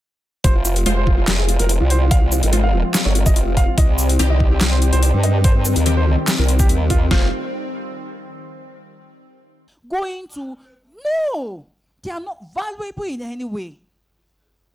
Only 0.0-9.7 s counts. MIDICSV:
0, 0, Header, 1, 6, 480
1, 0, Start_track
1, 0, Key_signature, -4, "minor"
1, 0, Tempo, 416667
1, 510, Time_signature, 4, 2, 24, 8
1, 11149, End_track
2, 0, Start_track
2, 0, Title_t, "Grand piano"
2, 0, Program_c, 0, 0
2, 510, Note_on_c, 0, 72, 99
2, 593, Note_off_c, 0, 72, 0
2, 636, Note_on_c, 0, 65, 62
2, 712, Note_off_c, 0, 65, 0
2, 751, Note_on_c, 0, 65, 63
2, 834, Note_off_c, 0, 65, 0
2, 991, Note_on_c, 0, 65, 67
2, 1074, Note_off_c, 0, 65, 0
2, 1117, Note_on_c, 0, 72, 91
2, 1192, Note_off_c, 0, 72, 0
2, 1232, Note_on_c, 0, 65, 63
2, 1314, Note_off_c, 0, 65, 0
2, 1357, Note_on_c, 0, 65, 61
2, 1433, Note_off_c, 0, 65, 0
2, 1470, Note_on_c, 0, 65, 67
2, 1554, Note_off_c, 0, 65, 0
2, 1596, Note_on_c, 0, 68, 91
2, 1672, Note_off_c, 0, 68, 0
2, 1712, Note_on_c, 0, 65, 69
2, 1794, Note_off_c, 0, 65, 0
2, 1836, Note_on_c, 0, 70, 96
2, 1912, Note_off_c, 0, 70, 0
2, 1952, Note_on_c, 0, 65, 64
2, 2034, Note_off_c, 0, 65, 0
2, 2077, Note_on_c, 0, 65, 62
2, 2152, Note_off_c, 0, 65, 0
2, 2192, Note_on_c, 0, 72, 90
2, 2274, Note_off_c, 0, 72, 0
2, 2316, Note_on_c, 0, 65, 67
2, 2392, Note_off_c, 0, 65, 0
2, 2432, Note_on_c, 0, 77, 97
2, 2514, Note_off_c, 0, 77, 0
2, 2556, Note_on_c, 0, 65, 59
2, 2632, Note_off_c, 0, 65, 0
2, 2669, Note_on_c, 0, 65, 65
2, 2753, Note_off_c, 0, 65, 0
2, 2910, Note_on_c, 0, 65, 66
2, 2993, Note_off_c, 0, 65, 0
2, 3036, Note_on_c, 0, 77, 101
2, 3112, Note_off_c, 0, 77, 0
2, 3151, Note_on_c, 0, 65, 62
2, 3234, Note_off_c, 0, 65, 0
2, 3277, Note_on_c, 0, 65, 63
2, 3352, Note_off_c, 0, 65, 0
2, 3392, Note_on_c, 0, 65, 68
2, 3474, Note_off_c, 0, 65, 0
2, 3517, Note_on_c, 0, 73, 88
2, 3592, Note_off_c, 0, 73, 0
2, 3631, Note_on_c, 0, 65, 66
2, 3714, Note_off_c, 0, 65, 0
2, 3757, Note_on_c, 0, 75, 97
2, 3832, Note_off_c, 0, 75, 0
2, 3872, Note_on_c, 0, 65, 65
2, 3954, Note_off_c, 0, 65, 0
2, 3997, Note_on_c, 0, 65, 61
2, 4072, Note_off_c, 0, 65, 0
2, 4111, Note_on_c, 0, 77, 95
2, 4194, Note_off_c, 0, 77, 0
2, 4238, Note_on_c, 0, 65, 66
2, 4313, Note_off_c, 0, 65, 0
2, 4351, Note_on_c, 0, 75, 101
2, 4434, Note_off_c, 0, 75, 0
2, 4477, Note_on_c, 0, 67, 60
2, 4553, Note_off_c, 0, 67, 0
2, 4591, Note_on_c, 0, 67, 65
2, 4674, Note_off_c, 0, 67, 0
2, 4831, Note_on_c, 0, 67, 66
2, 4914, Note_off_c, 0, 67, 0
2, 4956, Note_on_c, 0, 75, 98
2, 5032, Note_off_c, 0, 75, 0
2, 5072, Note_on_c, 0, 67, 65
2, 5154, Note_off_c, 0, 67, 0
2, 5199, Note_on_c, 0, 67, 63
2, 5273, Note_off_c, 0, 67, 0
2, 5311, Note_on_c, 0, 67, 71
2, 5394, Note_off_c, 0, 67, 0
2, 5436, Note_on_c, 0, 72, 87
2, 5512, Note_off_c, 0, 72, 0
2, 5551, Note_on_c, 0, 67, 69
2, 5634, Note_off_c, 0, 67, 0
2, 5675, Note_on_c, 0, 72, 101
2, 5751, Note_off_c, 0, 72, 0
2, 5790, Note_on_c, 0, 67, 70
2, 5874, Note_off_c, 0, 67, 0
2, 5916, Note_on_c, 0, 67, 62
2, 5992, Note_off_c, 0, 67, 0
2, 6031, Note_on_c, 0, 75, 92
2, 6114, Note_off_c, 0, 75, 0
2, 6157, Note_on_c, 0, 67, 67
2, 6232, Note_off_c, 0, 67, 0
2, 6272, Note_on_c, 0, 72, 100
2, 6354, Note_off_c, 0, 72, 0
2, 6397, Note_on_c, 0, 60, 64
2, 6473, Note_off_c, 0, 60, 0
2, 6513, Note_on_c, 0, 60, 64
2, 6595, Note_off_c, 0, 60, 0
2, 6751, Note_on_c, 0, 60, 68
2, 6834, Note_off_c, 0, 60, 0
2, 6878, Note_on_c, 0, 72, 91
2, 6953, Note_off_c, 0, 72, 0
2, 6992, Note_on_c, 0, 60, 66
2, 7075, Note_off_c, 0, 60, 0
2, 7118, Note_on_c, 0, 60, 62
2, 7193, Note_off_c, 0, 60, 0
2, 7234, Note_on_c, 0, 60, 67
2, 7315, Note_off_c, 0, 60, 0
2, 7359, Note_on_c, 0, 70, 88
2, 7433, Note_off_c, 0, 70, 0
2, 7473, Note_on_c, 0, 60, 72
2, 7555, Note_off_c, 0, 60, 0
2, 7598, Note_on_c, 0, 67, 99
2, 7673, Note_off_c, 0, 67, 0
2, 7712, Note_on_c, 0, 60, 64
2, 7794, Note_off_c, 0, 60, 0
2, 7837, Note_on_c, 0, 60, 65
2, 7912, Note_off_c, 0, 60, 0
2, 7951, Note_on_c, 0, 65, 92
2, 8034, Note_off_c, 0, 65, 0
2, 8078, Note_on_c, 0, 60, 66
2, 8153, Note_off_c, 0, 60, 0
2, 8192, Note_on_c, 0, 65, 94
2, 8372, Note_off_c, 0, 65, 0
2, 11149, End_track
3, 0, Start_track
3, 0, Title_t, "Synth stab"
3, 0, Program_c, 1, 62
3, 990, Note_on_c, 1, 56, 96
3, 990, Note_on_c, 1, 65, 91
3, 990, Note_on_c, 1, 72, 103
3, 1114, Note_off_c, 1, 56, 0
3, 1114, Note_off_c, 1, 65, 0
3, 1114, Note_off_c, 1, 72, 0
3, 2912, Note_on_c, 1, 56, 75
3, 2912, Note_on_c, 1, 65, 74
3, 2912, Note_on_c, 1, 72, 80
3, 3102, Note_off_c, 1, 56, 0
3, 3102, Note_off_c, 1, 65, 0
3, 3102, Note_off_c, 1, 72, 0
3, 4831, Note_on_c, 1, 51, 91
3, 4831, Note_on_c, 1, 60, 83
3, 4831, Note_on_c, 1, 67, 109
3, 4954, Note_off_c, 1, 51, 0
3, 4954, Note_off_c, 1, 60, 0
3, 4954, Note_off_c, 1, 67, 0
3, 6750, Note_on_c, 1, 51, 78
3, 6751, Note_on_c, 1, 60, 72
3, 6751, Note_on_c, 1, 67, 90
3, 6942, Note_off_c, 1, 51, 0
3, 6942, Note_off_c, 1, 60, 0
3, 6942, Note_off_c, 1, 67, 0
3, 8191, Note_on_c, 1, 57, 87
3, 8191, Note_on_c, 1, 65, 79
3, 8191, Note_on_c, 1, 72, 92
3, 8371, Note_off_c, 1, 57, 0
3, 8371, Note_off_c, 1, 65, 0
3, 8371, Note_off_c, 1, 72, 0
3, 11149, End_track
4, 0, Start_track
4, 0, Title_t, "Ambient pad"
4, 0, Program_c, 2, 92
4, 510, Note_on_c, 2, 53, 83
4, 510, Note_on_c, 2, 56, 74
4, 510, Note_on_c, 2, 60, 91
4, 4312, Note_off_c, 2, 53, 0
4, 4312, Note_off_c, 2, 56, 0
4, 4349, Note_on_c, 2, 51, 81
4, 4350, Note_on_c, 2, 55, 78
4, 8144, Note_off_c, 2, 60, 0
4, 8152, Note_off_c, 2, 51, 0
4, 8152, Note_off_c, 2, 55, 0
4, 11149, End_track
5, 0, Start_track
5, 0, Title_t, "Wobble bass"
5, 0, Program_c, 3, 39
5, 510, Note_on_c, 3, 29, 98
5, 972, Note_off_c, 3, 29, 0
5, 991, Note_on_c, 3, 29, 102
5, 1453, Note_off_c, 3, 29, 0
5, 1471, Note_on_c, 3, 29, 104
5, 1816, Note_off_c, 3, 29, 0
5, 1836, Note_on_c, 3, 29, 99
5, 2056, Note_off_c, 3, 29, 0
5, 2075, Note_on_c, 3, 36, 98
5, 2775, Note_off_c, 3, 36, 0
5, 2797, Note_on_c, 3, 32, 102
5, 3256, Note_off_c, 3, 32, 0
5, 3516, Note_on_c, 3, 31, 101
5, 3736, Note_off_c, 3, 31, 0
5, 3757, Note_on_c, 3, 29, 97
5, 4216, Note_off_c, 3, 29, 0
5, 4351, Note_on_c, 3, 36, 104
5, 4812, Note_off_c, 3, 36, 0
5, 4832, Note_on_c, 3, 36, 102
5, 5293, Note_off_c, 3, 36, 0
5, 5311, Note_on_c, 3, 36, 97
5, 5656, Note_off_c, 3, 36, 0
5, 5676, Note_on_c, 3, 36, 96
5, 5896, Note_off_c, 3, 36, 0
5, 5917, Note_on_c, 3, 43, 98
5, 6616, Note_off_c, 3, 43, 0
5, 6636, Note_on_c, 3, 39, 102
5, 7096, Note_off_c, 3, 39, 0
5, 7356, Note_on_c, 3, 36, 97
5, 7692, Note_off_c, 3, 36, 0
5, 7711, Note_on_c, 3, 39, 101
5, 8173, Note_off_c, 3, 39, 0
5, 8191, Note_on_c, 3, 29, 103
5, 8414, Note_off_c, 3, 29, 0
5, 11149, End_track
6, 0, Start_track
6, 0, Title_t, "Drums"
6, 510, Note_on_c, 9, 36, 117
6, 510, Note_on_c, 9, 42, 81
6, 625, Note_off_c, 9, 36, 0
6, 625, Note_off_c, 9, 42, 0
6, 750, Note_on_c, 9, 82, 81
6, 865, Note_off_c, 9, 82, 0
6, 876, Note_on_c, 9, 42, 53
6, 990, Note_off_c, 9, 42, 0
6, 990, Note_on_c, 9, 42, 78
6, 1105, Note_off_c, 9, 42, 0
6, 1230, Note_on_c, 9, 36, 64
6, 1345, Note_off_c, 9, 36, 0
6, 1470, Note_on_c, 9, 38, 127
6, 1470, Note_on_c, 9, 39, 95
6, 1470, Note_on_c, 9, 42, 82
6, 1585, Note_off_c, 9, 38, 0
6, 1585, Note_off_c, 9, 39, 0
6, 1585, Note_off_c, 9, 42, 0
6, 1711, Note_on_c, 9, 42, 55
6, 1826, Note_off_c, 9, 42, 0
6, 1836, Note_on_c, 9, 42, 52
6, 1950, Note_off_c, 9, 42, 0
6, 1950, Note_on_c, 9, 42, 87
6, 2066, Note_off_c, 9, 42, 0
6, 2191, Note_on_c, 9, 42, 57
6, 2307, Note_off_c, 9, 42, 0
6, 2431, Note_on_c, 9, 36, 121
6, 2431, Note_on_c, 9, 42, 85
6, 2546, Note_off_c, 9, 36, 0
6, 2546, Note_off_c, 9, 42, 0
6, 2672, Note_on_c, 9, 82, 78
6, 2787, Note_off_c, 9, 82, 0
6, 2797, Note_on_c, 9, 42, 53
6, 2911, Note_off_c, 9, 42, 0
6, 2911, Note_on_c, 9, 42, 80
6, 3026, Note_off_c, 9, 42, 0
6, 3391, Note_on_c, 9, 38, 127
6, 3391, Note_on_c, 9, 39, 94
6, 3391, Note_on_c, 9, 42, 78
6, 3391, Note_on_c, 9, 82, 81
6, 3507, Note_off_c, 9, 38, 0
6, 3507, Note_off_c, 9, 39, 0
6, 3507, Note_off_c, 9, 42, 0
6, 3507, Note_off_c, 9, 82, 0
6, 3631, Note_on_c, 9, 42, 55
6, 3747, Note_off_c, 9, 42, 0
6, 3756, Note_on_c, 9, 36, 116
6, 3757, Note_on_c, 9, 42, 52
6, 3757, Note_on_c, 9, 82, 49
6, 3872, Note_off_c, 9, 36, 0
6, 3872, Note_off_c, 9, 42, 0
6, 3872, Note_on_c, 9, 42, 82
6, 3873, Note_off_c, 9, 82, 0
6, 3987, Note_off_c, 9, 42, 0
6, 4111, Note_on_c, 9, 36, 63
6, 4111, Note_on_c, 9, 42, 52
6, 4226, Note_off_c, 9, 36, 0
6, 4227, Note_off_c, 9, 42, 0
6, 4351, Note_on_c, 9, 36, 120
6, 4351, Note_on_c, 9, 42, 80
6, 4466, Note_off_c, 9, 36, 0
6, 4467, Note_off_c, 9, 42, 0
6, 4592, Note_on_c, 9, 82, 80
6, 4707, Note_off_c, 9, 82, 0
6, 4717, Note_on_c, 9, 42, 55
6, 4831, Note_off_c, 9, 42, 0
6, 4831, Note_on_c, 9, 42, 73
6, 4946, Note_off_c, 9, 42, 0
6, 5071, Note_on_c, 9, 36, 70
6, 5186, Note_off_c, 9, 36, 0
6, 5311, Note_on_c, 9, 38, 127
6, 5311, Note_on_c, 9, 39, 90
6, 5311, Note_on_c, 9, 42, 78
6, 5426, Note_off_c, 9, 38, 0
6, 5426, Note_off_c, 9, 39, 0
6, 5426, Note_off_c, 9, 42, 0
6, 5550, Note_on_c, 9, 42, 53
6, 5665, Note_off_c, 9, 42, 0
6, 5676, Note_on_c, 9, 42, 52
6, 5790, Note_off_c, 9, 42, 0
6, 5790, Note_on_c, 9, 42, 80
6, 5905, Note_off_c, 9, 42, 0
6, 6030, Note_on_c, 9, 42, 50
6, 6145, Note_off_c, 9, 42, 0
6, 6269, Note_on_c, 9, 42, 72
6, 6270, Note_on_c, 9, 36, 126
6, 6384, Note_off_c, 9, 42, 0
6, 6386, Note_off_c, 9, 36, 0
6, 6509, Note_on_c, 9, 82, 80
6, 6625, Note_off_c, 9, 82, 0
6, 6635, Note_on_c, 9, 42, 52
6, 6749, Note_off_c, 9, 42, 0
6, 6749, Note_on_c, 9, 42, 72
6, 6865, Note_off_c, 9, 42, 0
6, 7230, Note_on_c, 9, 38, 127
6, 7230, Note_on_c, 9, 39, 90
6, 7230, Note_on_c, 9, 42, 80
6, 7230, Note_on_c, 9, 82, 78
6, 7345, Note_off_c, 9, 38, 0
6, 7345, Note_off_c, 9, 39, 0
6, 7345, Note_off_c, 9, 42, 0
6, 7345, Note_off_c, 9, 82, 0
6, 7470, Note_on_c, 9, 42, 53
6, 7585, Note_off_c, 9, 42, 0
6, 7596, Note_on_c, 9, 36, 116
6, 7596, Note_on_c, 9, 42, 51
6, 7596, Note_on_c, 9, 82, 52
6, 7710, Note_off_c, 9, 42, 0
6, 7710, Note_on_c, 9, 42, 75
6, 7711, Note_off_c, 9, 36, 0
6, 7711, Note_off_c, 9, 82, 0
6, 7825, Note_off_c, 9, 42, 0
6, 7950, Note_on_c, 9, 42, 49
6, 7951, Note_on_c, 9, 36, 64
6, 8065, Note_off_c, 9, 42, 0
6, 8066, Note_off_c, 9, 36, 0
6, 8191, Note_on_c, 9, 36, 105
6, 8191, Note_on_c, 9, 38, 101
6, 8306, Note_off_c, 9, 36, 0
6, 8306, Note_off_c, 9, 38, 0
6, 11149, End_track
0, 0, End_of_file